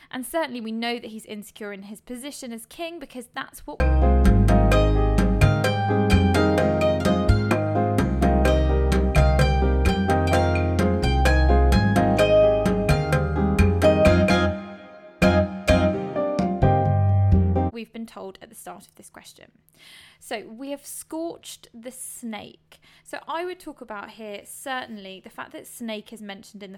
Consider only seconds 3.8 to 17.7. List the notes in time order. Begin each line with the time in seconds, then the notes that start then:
Already playing: C2 C5
3.80 D#3 D#4 D#5
4.01 D#3 G#3 C4 F4 G#4 C5, high conga
4.25 G#1 D#3 G#3 C4 F4, cowbell, high conga
4.48 D#3 G#3 C4 D#4 F4 D#5, cowbell, high conga
4.72 D#3 C4 D#4 G#4 D#5, cowbell, high conga, claves
4.95 G4 G#4, high conga
5.18 C4 D#4 G#4, cowbell, high conga
5.41 G#2 D#3 D#4 D#5 F5, cowbell, high conga, low conga, claves
5.64 G3 G4 G#4 G5, muted nylon-string guitar stroke, cowbell, high conga
5.88 G3 G#3 C4 D#4 G4 G#4, high conga
6.10 F2 G3 C4 D#4 G#4 G5, cowbell, high conga, claves
6.34 D#3 G3 C4 D#4 G#4 D#5 F5, cowbell
6.58 C3 D#3 G#3 C4 D#4 F4 D#5, cowbell, high conga
6.81 D#5, high conga, claves
7.00 F5
7.04 D#3 G#3 C4 F4 G#4 C5 D#5, cowbell, high conga
7.28 G#2 F5, high conga
7.51 D#3 D#4 D#5, muted nylon-string guitar stroke, cowbell, high bongo, high conga, claves
7.75 D#3 G#3 C4 F4 G#4 C5, high conga
7.98 C2 D#3 G#3 C4 F4, cowbell, low bongo, high conga
8.21 D#3 G#3 C4 D#4 F4 D#5, cowbell, low bongo, high conga
8.44 C3 D#3 A#3 C4 G4 D#5, cowbell, high conga, claves
8.69 G3 G4 A#4, high conga
8.91 D#3 A#3 C4 G4, cowbell, high conga
9.15 C2 D#3 D#4 D#5 F5, cowbell, high conga, low conga, claves
9.38 G3 G4 A#4 G5, muted nylon-string guitar stroke, cowbell, high conga, low conga
9.62 D#3 G3 A#3 C4 G4 A#4, high conga
9.85 F2 D#3 A#3 C4 G4 G5, cowbell, high conga, claves
10.08 D#3 A#3 C4 D#4 G4 D#5, cowbell, high conga
10.27 G5
10.31 C3 D#3 G#3 C4 D#4 F4 D#5 F5, cowbell, high conga
10.55 high conga, claves
10.79 D#3 G#3 C4 F4 G#4 C5, cowbell, high conga
11.02 C2 G5, high conga
11.25 D#3 D#4 D#5 G#5, muted nylon-string guitar stroke, cowbell, high conga, claves
11.48 D#3 G#3 C4 F4 G#4 C5, high conga
11.72 G#1 D#3 G#3 C4 F4 G#5, cowbell, high conga
11.96 D#3 G#3 C4 D#4 F4 D#5, cowbell, high conga
12.18 D#3 C4 D#4 G#4 D#5, cowbell, high conga, claves
12.42 G4 G#4, high conga
12.66 C4 D#4 G#4, cowbell, high conga
12.88 D#2 D#3 D#4 D#5 F5, cowbell, high conga, low conga, claves
13.12 G3 G4 G#4, muted nylon-string guitar stroke, cowbell, high conga, low conga
13.36 G3 G#3 C4 D#4 G4 G#4, high conga
13.58 F2 G3 C4 D#4 G#4, cowbell, high conga, claves
13.82 D#3 G3 C4 D#4 G#4 D#5, cowbell, high conga
14.05 F2 C4 D#4 F4 D#5 F5 G#5, cowbell, high conga, claves
14.28 F2 C4 D#4 F4 D#5 F5 G#5, cowbell, high conga, claves
15.22 F2 C4 D#4 F4 D#5 F5 G#5, cowbell, high conga, claves
15.68 F2 C4 D#4 F4 D#5 F5 G#5, cowbell, high conga, claves
15.92 C3 D#3 A#3 C4 G4, high conga
16.15 A#3 C4 D4 G4 D5, high conga
16.39 F4 F5, high conga
16.62 G2 D#3 A#3 C4 G4 C5 D#5 G5, high conga, low conga
16.85 muted nylon-string guitar stroke, high conga, low conga
17.09 high conga
17.32 F2 D#3 A#3 C4 G4, high conga
17.55 D#3 A#3 C4 D#4 G4 C5, high conga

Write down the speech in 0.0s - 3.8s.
And certainly we know that he's insecure in his position as king because that's what